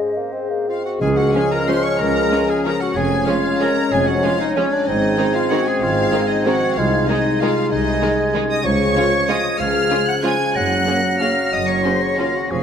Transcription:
Already playing: bassoon G#3, harp G#4 D#5, flute D#5
0.00 harp G#2, clarinet C5
0.16 bassoon A#3, harp C4
0.32 bassoon C4, harp G#4
0.50 bassoon A#3, harp D#5
0.68 bassoon C4, clarinet F4, harp C5, violin section F5
0.84 clarinet F#4, harp G#4, violin section F#5
1.00 double bass section C#2, cello section C#2, harp C#3, timpani C#3, french horn section F3 C#4, bassoon G#3, clarinet G#4, violin section G#5, flute F6
1.17 harp F4, clarinet F#4, violin section F#5
1.34 viola section F3 G#3, harp C#4, violin section C#4 G#5, clarinet G#4
1.52 harp D#4, clarinet A#4, violin section A#5
1.67 viola section F3 G#3, violin section C#4 C6, harp C#4, clarinet C5
1.83 clarinet C#5, violin section C#6
1.99 double bass section C#2, cello section C#2, harp C#3, clarinet A#4, violin section A#5
2.16 harp C#4
2.31 viola section F3 G#3, harp G#3, violin section C#4
2.49 harp A#3, clarinet G#4, violin section G#5
2.65 viola section F3 G#3, violin section C#4 A#5, harp C#4, clarinet A#4
2.81 clarinet F#4, violin section F#5
2.94 double bass section F1, harp F2, cello section F2, french horn section G#3 C#4, bassoon C#4, clarinet G#4, violin section G#5, flute G#6
3.11 harp F4
3.26 viola section F3 G#3, violin section C#4 F5, harp C#4, bassoon C#4, clarinet F4, flute G#6
3.44 harp D#4
3.60 viola section F3 G#3, violin section C#4 A#5, harp C#4, clarinet A#4
3.77 harp F4
3.92 double bass section F1, harp F2, cello section F2, bassoon C#4, clarinet G#4, violin section G#5, flute G#6
4.06 harp C#4, clarinet F#4, violin section F#5
4.23 viola section F3 G#3, harp F3, violin section C#4 F5, clarinet F4
4.40 harp F#3, clarinet D#4, violin section D#5
4.55 viola section F3 G#3, bassoon C#4, violin section C#4 C#5, clarinet C#4, harp C#4, flute G#6
4.72 clarinet D4, harp F4, violin section D5
4.86 double bass section G#1, harp G#2, cello section G#2, french horn section G#3 C4, bassoon C4, clarinet D#4, violin section D#5, flute G#6
5.03 harp D#4
5.17 viola section D#3 G#3, harp C4, violin section C4 D#4
5.34 harp C#4, clarinet F4, violin section F5
5.50 viola section D#3 G#3, harp C4, violin section C4 D#4 F#5, clarinet F#4
5.66 harp D#4, clarinet G#4, violin section G#5
5.81 double bass section G#1, harp G#2, cello section G#2, clarinet F4, violin section F5
5.97 harp C4
6.12 viola section D#3 G#3, harp D#3, violin section C4 D#4
6.28 harp F3, clarinet D#4, violin section D#5
6.45 viola section D#3 G#3, violin section C4 D#4 F#5, clarinet F#4
6.75 double bass section C2, cello section C2, harp C3, french horn section G#3 D#4, bassoon G#3, clarinet F4, violin section F5, flute G#6
6.93 harp D#4
7.08 viola section D#3 G#3, harp G#3, bassoon G#3, violin section G#3 D#4 D#5, clarinet D#4, flute G#6
7.25 harp A#3
7.41 viola section D#3 G#3, harp G#3, violin section G#3 D#4 F5, clarinet F4
7.57 harp D#4
7.71 double bass section C2, cello section C2, harp C3, bassoon G#3, clarinet D#4, violin section D#5, flute G#6
7.86 harp G#3
8.02 viola section D#3 G#3, violin section G#3 D#4, harp C4
8.18 harp C#4
8.34 viola section D#3 G#3, harp G#3, violin section G#3 D#4
8.49 harp D#4, clarinet D#5, violin section D#6
8.64 double bass section C#2, cello section C#2, harp C#3, bassoon F3, clarinet C#5, violin section C#6, flute G#6
8.80 harp F4
8.96 viola section C#3 G#3, harp G#3, french horn section G#3 F4, violin section C#4 F4
9.13 harp A#3
9.28 viola section C#3 G#3, harp G#3, french horn section G#3 F4, violin section C#4 F4 D#6, clarinet D#5
9.45 harp F4
9.59 double bass section C#2, cello section C#2, harp C#3, bassoon F3, clarinet F5, violin section F6, flute G#6
9.75 harp G#3
9.90 viola section C#3 G#3, french horn section G#3 F4, violin section C#4 F4, harp C#4
10.07 harp D#4, clarinet F#5, violin section F#6
10.23 viola section C#3 G#3, bassoon F3, harp G#3, french horn section G#3 F4, violin section C#4 F4 G#6, clarinet G#5, flute G#6
10.40 harp F4
10.55 double bass section F#1, harp F#2, cello section F#2, bassoon F#3, clarinet F#5, violin section F#6, flute A#6
10.71 harp C#4
10.87 viola section C#3 A#3, harp A#3, french horn section A#3 C#4, violin section C#4
11.04 harp C4
11.20 viola section C#3 A#3, french horn section A#3 C#4, violin section C#4 F6, clarinet F5
11.37 harp C#4
11.52 double bass section F#1, harp F#2, cello section F#2, clarinet D#5, violin section D#6
11.68 harp A#3, clarinet C#5, violin section C#6
11.84 viola section C#3 A#3, harp C#3, french horn section A#3 C#4, violin section C#4 C6, clarinet C5
12.02 harp D#3, clarinet C#5, violin section C#6
12.19 viola section C#3 A#3, harp A#3, french horn section A#3 C#4, violin section C#4 F5, clarinet F4
12.35 harp C#4, clarinet F#4, violin section F#5
12.51 double bass section F1, cello section F2, harp F2, bassoon F3, clarinet G#4, violin section G#5, flute C#6

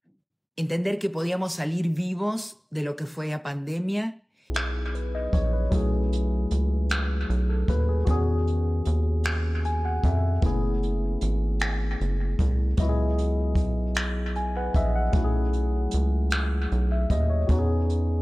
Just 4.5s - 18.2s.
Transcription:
Already playing: analog synth bass B1, tine electric piano F#3 B3 D#4 E4 G#4
4.54 finger snap, closed hi-hat
4.95 tine electric piano B4, closed hi-hat
5.15 tine electric piano D#5
5.33 analog synth bass A#1, tine electric piano C#5, kick, closed hi-hat
5.53 tine electric piano B4
5.70 analog synth bass B1, tine electric piano F#3 A3 C#4 E4, kick, closed hi-hat
5.75 tine electric piano G#4
6.13 closed hi-hat
6.51 analog synth bass C#2, closed hi-hat
6.89 finger snap, closed hi-hat
7.29 analog synth bass B1, closed hi-hat
7.49 tine electric piano A4
7.68 analog synth bass D#2, tine electric piano B4, kick, closed hi-hat
7.89 tine electric piano G#4
8.05 analog synth bass E2, tine electric piano D#3 B3 C#4 F#4, kick, closed hi-hat
8.10 tine electric piano G#4
8.47 closed hi-hat
8.85 analog synth bass D#2, closed hi-hat
9.24 finger snap, closed hi-hat
9.65 tine electric piano G#5, closed hi-hat
9.85 tine electric piano F#5
10.04 analog synth bass F2, tine electric piano E5, kick, closed hi-hat
10.41 analog synth bass F#1, tine electric piano A3 B3 C#4 E4, kick, closed hi-hat
10.46 tine electric piano G#4
10.83 closed hi-hat
11.21 analog synth bass G#1, closed hi-hat
11.60 finger snap, closed hi-hat
12.01 analog synth bass F#1, closed hi-hat
12.39 analog synth bass C2, kick, closed hi-hat
12.77 analog synth bass C#2, tine electric piano F#3 B3 E4 D#5, kick, closed hi-hat
12.82 tine electric piano F#4
12.89 tine electric piano G#4
13.18 closed hi-hat
13.55 analog synth bass B1, kick, closed hi-hat
13.95 finger snap, closed hi-hat
14.36 tine electric piano G#5, closed hi-hat
14.57 tine electric piano B4 F#5
14.74 analog synth bass A#1, tine electric piano D#5 E5, kick, closed hi-hat
14.96 tine electric piano F#5
15.12 analog synth bass B1, tine electric piano F#3 A3 C#4, kick, closed hi-hat
15.16 tine electric piano E4 F#4
15.24 tine electric piano G#4
15.53 closed hi-hat
15.91 analog synth bass C#2, closed hi-hat
16.30 finger snap, closed hi-hat
16.72 analog synth bass B1, closed hi-hat
16.92 tine electric piano E5
17.10 analog synth bass D#2, tine electric piano D#5, kick, closed hi-hat
17.30 tine electric piano C#5
17.47 analog synth bass E2, tine electric piano B3 C#4 D#4 F#4, kick, closed hi-hat
17.52 tine electric piano F#4
17.59 tine electric piano G#4
17.90 closed hi-hat

